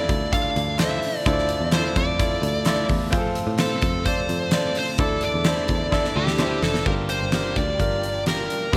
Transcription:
0.00 1.27 D3 medium
0.00 3.09 D3 medium
0.00 6.83 A3 medium
0.00 3.09 D4 medium
0.00 0.79 E4 loud
0.00 0.33 F4 loud
0.00 0.34 A4 medium
0.00 0.33 D5 medium
0.00 0.34 D5 loud
0.09 0.52 D2 medium
0.09 kick medium
0.09 closed hi-hat medium
0.32 0.77 D4 medium
0.32 0.77 F4 medium
0.32 0.77 A4 medium
0.32 0.78 D5 medium
0.32 0.76 F5 loud
0.32 kick medium
0.32 closed hi-hat medium
0.56 0.99 D2 loud
0.56 closed hi-hat medium
0.79 1.23 E4 medium
0.79 1.24 F4 medium
0.79 1.24 A4 medium
0.79 1.24 C5 medium
0.79 1.27 E5 loud
0.79 snare loud
0.79 clap loud
0.79 closed hi-hat loud
1.03 open hi-hat medium
1.26 1.59 D2 loud
1.26 1.92 D3 medium
1.26 1.70 E4 medium
1.26 1.70 F4 medium
1.26 1.71 A4 medium
1.26 1.32 C5 medium
1.26 1.70 D5 loud
1.26 kick loud
1.26 closed hi-hat medium
1.33 1.74 D5 loud
1.38 snare soft
1.49 closed hi-hat medium
1.61 1.93 E2 medium
1.72 2.17 E4 medium
1.72 2.18 F4 medium
1.72 2.18 A4 medium
1.72 1.97 C5 medium
1.72 2.18 D5 medium
1.72 snare loud
1.72 clap medium
1.72 closed hi-hat medium
1.96 2.39 F2 medium
1.96 2.86 D5 medium
1.96 kick medium
1.96 closed hi-hat medium
2.19 2.64 E4 medium
2.19 2.64 F4 medium
2.19 2.64 A4 medium
2.19 2.64 D5 medium
2.19 kick medium
2.19 closed hi-hat medium
2.42 2.86 D2 medium
2.42 closed hi-hat medium
2.66 3.10 E4 medium
2.66 3.10 F4 medium
2.66 3.11 A4 medium
2.66 3.11 D5 loud
2.66 snare loud
2.66 clap loud
2.66 closed hi-hat medium
2.89 3.11 E2 medium
2.89 kick medium
2.89 open hi-hat medium
3.11 3.45 F2 loud
3.11 4.97 C3 medium
3.11 3.56 C4 loud
3.11 3.56 F4 loud
3.11 3.18 G#4 medium
3.11 6.83 A4 medium
3.11 3.57 C5 loud
3.11 kick loud
3.11 closed hi-hat medium
3.18 3.58 A4 loud
3.35 closed hi-hat medium
3.47 3.80 A2 medium
3.58 4.03 C4 medium
3.58 4.03 F4 medium
3.58 4.04 A4 medium
3.58 4.06 A4 medium
3.58 4.04 C5 medium
3.58 snare loud
3.58 clap medium
3.58 closed hi-hat medium
3.82 4.26 F2 loud
3.82 kick medium
3.82 closed hi-hat medium
4.05 4.50 C4 medium
4.05 4.50 F4 medium
4.05 4.51 A4 medium
4.05 4.50 C5 medium
4.05 4.51 D5 medium
4.05 kick medium
4.05 closed hi-hat medium
4.29 4.73 F2 medium
4.29 closed hi-hat medium
4.51 4.97 C4 medium
4.51 4.97 F4 medium
4.51 4.97 A4 medium
4.51 4.97 C5 medium
4.51 4.77 D5 loud
4.51 snare loud
4.51 clap loud
4.51 closed hi-hat medium
4.75 4.99 C5 loud
4.75 open hi-hat medium
4.98 5.32 D2 loud
4.98 5.65 D3 medium
4.98 6.85 D3 medium
4.98 6.84 E3 medium
4.98 5.43 D4 medium
4.98 5.44 E4 medium
4.98 6.85 E4 medium
4.98 5.44 A4 medium
4.98 5.24 A4 loud
4.98 5.44 D5 loud
4.98 kick loud
4.98 closed hi-hat medium
5.21 6.59 D5 loud
5.21 closed hi-hat medium
5.34 5.67 E2 medium
5.44 5.89 D4 medium
5.44 5.90 E4 medium
5.44 5.91 A4 medium
5.44 5.91 C5 medium
5.44 snare loud
5.44 clap medium
5.44 closed hi-hat medium
5.68 6.13 E2 medium
5.68 kick medium
5.68 closed hi-hat medium
5.91 6.36 D4 medium
5.91 6.37 E4 medium
5.91 6.37 A4 medium
5.91 6.37 E5 medium
5.91 kick medium
5.91 snare medium
6.04 snare soft
6.16 6.60 D2 medium
6.16 6.64 G4 medium
6.27 snare medium
6.38 6.83 D4 medium
6.38 6.84 E4 medium
6.38 6.84 A4 medium
6.38 6.84 C5 loud
6.38 snare medium
6.38 clap medium
6.63 6.85 F1 medium
6.63 6.86 A4 medium
6.63 snare medium
6.74 snare medium
6.86 7.19 G1 medium
6.86 7.53 G2 soft
6.86 8.72 D3 medium
6.86 8.76 G3 soft
6.86 8.71 A#3 medium
6.86 7.30 D4 medium
6.86 8.71 F4 medium
6.86 7.31 F4 medium
6.86 8.76 G4 medium
6.86 7.31 G4 medium
6.86 6.93 A#4 medium
6.86 7.31 A#4 medium
6.86 kick medium
6.86 crash medium
7.09 7.58 C5 medium
7.09 closed hi-hat medium
7.21 7.54 G1 medium
7.32 7.77 D4 medium
7.32 7.78 F4 medium
7.32 7.78 G4 medium
7.32 7.78 A#4 medium
7.32 snare loud
7.32 closed hi-hat medium
7.56 7.78 D2 medium
7.56 8.23 D5 medium
7.56 kick medium
7.56 closed hi-hat medium
7.79 8.46 G1 medium
7.79 8.24 D4 medium
7.79 8.24 F4 medium
7.79 8.24 G4 medium
7.79 8.25 A#4 medium
7.79 kick medium
7.79 closed hi-hat medium
8.03 closed hi-hat medium
8.26 8.71 D4 medium
8.26 8.71 F4 medium
8.26 8.71 G4 medium
8.26 8.72 A#4 medium
8.26 8.76 A#4 medium
8.26 snare medium
8.26 closed hi-hat medium
8.50 closed hi-hat medium
8.72 8.76 G2 medium
8.72 8.76 C3 medium
8.72 8.76 E3 soft
8.72 8.76 C4 medium
8.72 8.76 E4 medium

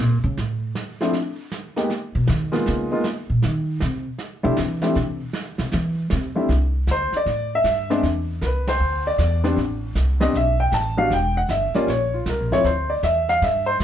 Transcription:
0.00 0.23 A#2 medium
0.24 0.37 C#3 medium
0.37 0.73 A2 medium
0.37 brush sweep soft
0.37 snare soft
0.75 snare medium
1.01 1.12 F3 medium
1.01 1.12 A3 medium
1.01 1.13 C4 medium
1.01 1.13 D4 soft
1.01 1.13 E4 medium
1.01 snare soft
1.13 brush sweep soft
1.13 snare soft
1.52 snare medium
1.76 1.88 G#3 soft
1.76 1.88 A#3 soft
1.76 1.89 B3 soft
1.76 1.88 D#4 soft
1.76 1.89 G4 medium
1.76 snare soft
1.90 brush sweep soft
1.90 snare soft
2.15 2.28 B2 medium
2.27 2.64 D#3 medium
2.27 snare medium
2.52 2.88 G#3 medium
2.52 2.88 A#3 medium
2.52 2.88 B3 medium
2.52 2.88 D#4 medium
2.52 2.88 F4 medium
2.52 snare soft
2.66 2.92 C#3 medium
2.66 brush sweep medium
2.66 snare soft
2.92 3.03 G#3 medium
2.92 3.04 A#3 medium
2.92 3.04 B3 medium
2.92 3.04 D#4 medium
2.92 3.04 F4 medium
3.04 snare medium
3.30 3.42 A#2 medium
3.42 3.79 D#3 medium
3.42 brush sweep medium
3.42 snare soft
3.80 4.06 C3 medium
3.80 snare medium
4.19 brush sweep soft
4.19 snare soft
4.43 4.57 C3 medium
4.43 4.56 G3 medium
4.43 4.56 A3 medium
4.43 4.56 C4 medium
4.43 4.56 D4 medium
4.43 4.56 E4 medium
4.57 4.94 E3 loud
4.57 snare medium
4.82 4.94 G3 medium
4.82 4.94 A3 soft
4.82 4.94 C4 soft
4.82 4.95 D4 soft
4.82 4.94 E4 medium
4.82 snare soft
4.95 5.20 C3 medium
4.95 brush sweep medium
4.95 snare soft
5.33 snare medium
5.58 5.72 C3 medium
5.58 snare soft
5.71 6.09 E3 loud
5.71 brush sweep medium
5.71 snare soft
6.10 6.27 C3 medium
6.10 snare medium
6.35 6.48 G3 medium
6.35 6.48 A3 soft
6.35 6.48 C4 soft
6.35 6.48 D4 soft
6.35 6.48 E4 medium
6.49 6.86 C2 medium
6.49 brush sweep soft
6.49 kick soft
6.49 snare soft
6.87 7.11 D2 medium
6.87 kick soft
6.87 snare medium
6.87 hi-hat pedal medium
6.91 7.14 C5 medium
7.12 muted upright bass stroke soft
7.12 snare soft
7.17 7.51 D5 medium
7.26 7.63 A2 medium
7.26 brush sweep soft
7.26 kick soft
7.26 snare soft
7.55 8.02 E5 medium
7.64 8.02 G2 medium
7.64 kick soft
7.64 snare medium
7.64 hi-hat pedal soft
7.90 8.02 G#3 medium
7.90 8.02 B3 medium
7.90 8.02 C4 medium
7.90 8.02 D4 medium
7.90 snare soft
8.03 8.40 E2 medium
8.03 brush sweep soft
8.03 kick soft
8.03 snare soft
8.41 8.79 C2 medium
8.41 8.44 A#4 medium
8.41 kick soft
8.41 snare medium
8.41 hi-hat pedal medium
8.46 8.68 B4 medium
8.67 9.03 C5 medium
8.67 snare medium
8.67 ride medium
8.80 9.17 D2 medium
8.80 brush sweep soft
9.07 9.54 D5 medium
9.18 9.56 E2 medium
9.18 kick soft
9.18 snare medium
9.18 hi-hat pedal medium
9.44 9.56 G3 medium
9.44 9.56 B3 medium
9.44 9.56 C4 medium
9.44 9.56 D4 medium
9.44 snare soft
9.56 9.94 A1 medium
9.56 brush sweep soft
9.56 kick soft
9.56 snare soft
9.95 10.33 C2 medium
9.95 kick soft
9.95 snare medium
9.95 hi-hat pedal medium
10.20 10.32 G3 medium
10.20 10.33 B3 medium
10.20 10.33 C4 medium
10.20 10.33 D4 medium
10.20 10.34 D#5 medium
10.20 snare soft
10.33 10.71 B1 medium
10.33 10.60 E5 medium
10.33 brush sweep soft
10.33 kick soft
10.33 snare soft
10.60 10.73 G5 medium
10.72 11.09 A1 medium
10.72 10.98 A5 medium
10.72 kick soft
10.72 snare medium
10.72 hi-hat pedal medium
10.97 11.10 G3 medium
10.97 11.10 B3 medium
10.97 11.10 D4 medium
10.97 11.10 F#4 medium
10.97 11.11 F5 medium
11.10 11.48 E1 medium
11.10 11.37 G5 medium
11.10 brush sweep soft
11.10 kick soft
11.10 snare soft
11.37 11.50 F#5 medium
11.49 11.72 G1 medium
11.49 11.75 E5 medium
11.49 kick soft
11.49 snare medium
11.49 hi-hat pedal medium
11.74 11.87 G3 medium
11.74 11.87 A#3 medium
11.74 11.87 C#4 medium
11.74 11.87 F4 medium
11.74 11.88 D5 medium
11.74 muted upright bass stroke soft
11.74 snare soft
11.87 12.25 A#1 medium
11.87 12.13 C#5 medium
11.87 brush sweep soft
11.87 kick soft
11.87 snare soft
12.14 12.27 F4 soft
12.26 12.39 C2 medium
12.26 12.52 A#4 medium
12.26 kick soft
12.26 snare medium
12.26 hi-hat pedal medium
12.39 12.50 A#1 soft
12.51 12.64 G1 medium
12.51 12.64 F3 medium
12.51 12.64 A3 medium
12.51 12.64 C4 medium
12.51 12.64 E4 medium
12.51 12.66 C#5 medium
12.51 snare soft
12.64 13.02 D2 medium
12.64 12.90 C5 medium
12.64 brush sweep soft
12.64 kick soft
12.64 snare soft
12.90 13.03 D5 medium
13.03 13.41 E2 medium
13.03 13.28 E5 medium
13.03 kick soft
13.03 snare medium
13.03 hi-hat pedal soft
13.29 13.42 F5 loud
13.29 snare soft
13.42 13.79 G2 medium
13.42 13.68 E5 medium
13.42 brush sweep soft
13.42 kick soft
13.42 snare soft
13.66 13.75 C5 medium
13.80 13.83 A2 medium

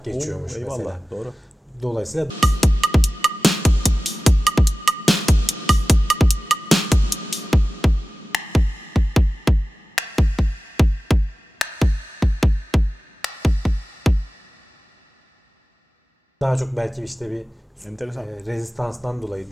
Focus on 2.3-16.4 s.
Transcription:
2.43 kick medium
2.43 open hi-hat medium
2.43 high woodblock medium
2.63 kick loud
2.63 closed hi-hat medium
2.84 closed hi-hat medium
2.84 high woodblock medium
2.94 kick loud
3.04 closed hi-hat medium
3.24 closed hi-hat medium
3.24 high woodblock medium
3.45 snare loud
3.45 closed hi-hat medium
3.65 kick loud
3.65 closed hi-hat medium
3.86 kick medium
3.86 closed hi-hat medium
4.06 open hi-hat medium
4.26 kick loud
4.26 closed hi-hat medium
4.47 closed hi-hat medium
4.47 high woodblock medium
4.57 kick loud
4.67 closed hi-hat medium
4.88 closed hi-hat medium
4.88 high woodblock medium
5.08 snare loud
5.08 closed hi-hat medium
5.28 kick loud
5.28 closed hi-hat medium
5.49 closed hi-hat medium
5.69 kick medium
5.69 open hi-hat medium
5.69 high woodblock medium
5.90 kick loud
5.90 closed hi-hat medium
6.10 closed hi-hat medium
6.10 high woodblock medium
6.21 kick loud
6.31 closed hi-hat medium
6.51 closed hi-hat medium
6.51 high woodblock medium
6.71 snare loud
6.71 closed hi-hat medium
6.92 kick loud
6.92 closed hi-hat medium
7.12 closed hi-hat medium
7.33 open hi-hat medium
7.53 kick loud
7.84 kick loud
8.35 finger snap loud
8.55 kick loud
8.96 kick medium
9.16 kick loud
9.47 kick loud
9.98 finger snap medium
10.18 kick loud
10.39 kick medium
10.79 kick loud
11.11 kick loud
11.61 finger snap medium
11.82 kick loud
12.22 kick medium
12.43 kick loud
12.74 kick loud
13.24 finger snap medium
13.45 kick loud
13.65 kick medium
14.06 kick loud

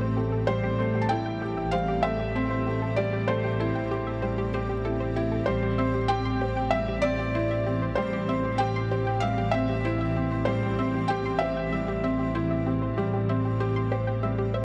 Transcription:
0.00 5.45 A1 medium
0.00 0.48 G3 medium
0.00 0.17 A3 loud
0.00 5.44 A3 medium
0.00 0.15 C4 loud
0.00 14.64 C4 medium
0.00 1.11 E4 loud
0.00 1.42 G4 medium
0.00 14.64 G4 medium
0.00 0.07 C5 medium
0.17 0.47 A3 medium
0.17 0.31 G4 medium
0.32 0.42 A4 medium
0.47 0.78 G3 loud
0.47 0.57 G4 loud
0.47 1.05 C5 loud
0.64 0.73 G4 loud
0.79 0.97 A3 loud
0.79 0.89 C5 loud
0.95 1.04 G4 medium
1.01 1.09 A5 medium
1.09 1.40 E4 loud
1.09 1.20 A4 loud
1.09 1.74 G5 loud
1.26 1.40 G5 medium
1.42 1.51 G4 loud
1.42 1.72 G4 medium
1.57 1.67 E5 medium
1.71 2.03 G3 medium
1.71 1.82 C5 loud
1.71 2.04 F5 loud
1.88 1.98 G4 loud
2.03 2.34 A3 medium
2.03 2.14 C5 loud
2.03 3.00 E5 loud
2.19 2.25 G4 medium
2.35 2.65 C4 loud
2.35 2.45 A4 loud
2.51 2.56 C5 medium
2.66 2.96 A3 medium
2.66 2.81 G4 medium
2.82 2.92 A4 medium
2.96 3.28 G3 loud
2.96 3.07 G4 loud
2.96 3.29 D5 loud
3.13 3.23 G4 loud
3.28 3.47 A3 loud
3.28 4.49 C5 loud
3.28 3.39 C5 loud
3.44 3.54 G4 medium
3.60 3.90 E4 loud
3.60 3.70 A4 loud
3.75 3.90 G5 medium
3.91 4.21 G4 medium
3.91 4.01 G4 loud
4.07 4.17 E5 medium
4.22 4.52 G3 medium
4.22 4.32 C5 loud
4.38 4.48 G4 loud
4.54 4.72 G4 medium
4.54 4.64 C5 loud
4.69 4.75 G4 medium
4.85 5.15 E4 medium
4.85 4.95 A4 loud
5.00 5.06 C5 medium
5.16 5.46 E4 loud
5.16 5.31 G4 medium
5.32 5.42 A4 medium
5.46 14.64 A1 loud
5.46 14.64 E3 medium
5.46 5.77 G3 loud
5.46 5.57 G4 loud
5.46 6.11 C5 loud
5.63 5.73 G4 loud
5.78 5.97 C4 loud
5.78 5.88 E5 loud
5.94 6.04 G4 medium
6.08 6.40 G4 loud
6.08 6.20 C5 loud
6.08 6.74 G5 loud
6.25 6.40 C6 medium
6.41 6.51 G4 loud
6.41 6.71 C5 medium
6.57 6.67 G5 medium
6.71 7.02 G3 medium
6.71 7.04 E5 loud
6.71 6.82 E5 loud
6.88 6.98 G4 loud
7.02 7.34 C4 loud
7.02 7.99 D5 loud
7.02 7.13 E5 loud
7.19 7.25 G4 medium
7.35 7.65 E4 loud
7.35 7.45 C5 medium
7.51 7.57 E5 medium
7.66 7.96 C4 medium
7.66 7.81 G4 medium
7.82 7.92 C5 medium
7.95 8.27 G3 loud
7.95 8.07 G4 loud
7.95 8.61 C5 loud
8.13 8.23 G4 loud
8.29 8.47 C4 loud
8.29 8.38 E5 loud
8.45 8.54 G4 medium
8.58 8.90 G4 loud
8.58 8.70 C5 loud
8.58 9.24 G5 loud
8.76 8.90 C6 medium
8.91 9.01 G4 loud
8.91 9.21 C5 medium
9.07 9.17 G5 medium
9.20 9.52 G3 medium
9.20 9.32 E5 loud
9.20 9.54 F5 loud
9.38 9.48 G4 loud
9.51 9.84 C4 medium
9.51 10.49 E5 loud
9.51 9.63 E5 loud
9.69 9.75 G4 medium
9.85 10.15 E4 loud
9.85 9.95 C5 loud
10.01 10.07 E5 medium
10.16 10.46 C4 medium
10.16 10.31 G4 medium
10.32 10.42 C5 medium
10.45 10.77 G3 loud
10.45 10.57 G4 loud
10.45 11.11 C5 medium
10.63 10.73 G4 loud
10.79 10.97 C4 loud
10.79 10.88 E5 loud
10.94 11.04 G4 medium
11.08 11.40 G4 loud
11.08 11.20 C5 loud
11.08 11.41 G5 loud
11.25 11.40 C6 medium
11.39 11.51 G4 loud
11.39 11.71 C5 medium
11.39 14.64 E5 loud
11.57 11.67 G5 medium
11.72 12.02 G3 medium
11.72 11.82 E5 loud
11.88 11.98 G4 loud
12.04 12.34 C4 loud
12.04 12.14 E5 loud
12.19 12.25 G4 medium
12.35 12.65 E4 loud
12.35 12.45 C5 medium
12.51 12.57 E5 medium
12.66 12.96 C4 medium
12.66 12.81 G4 medium
12.82 12.92 C5 medium
12.97 13.27 G3 loud
12.97 13.07 G4 loud
13.13 13.23 G4 loud
13.29 13.47 C4 loud
13.29 13.39 E5 loud
13.45 13.54 G4 medium
13.60 13.90 G4 loud
13.60 13.70 C5 loud
13.76 13.90 C6 medium
13.92 14.01 G4 loud
13.92 14.21 C5 medium
14.07 14.17 G5 medium
14.23 14.53 G3 medium
14.23 14.33 E5 loud
14.38 14.48 G4 loud
14.54 14.64 C5 medium
14.54 14.64 E5 loud

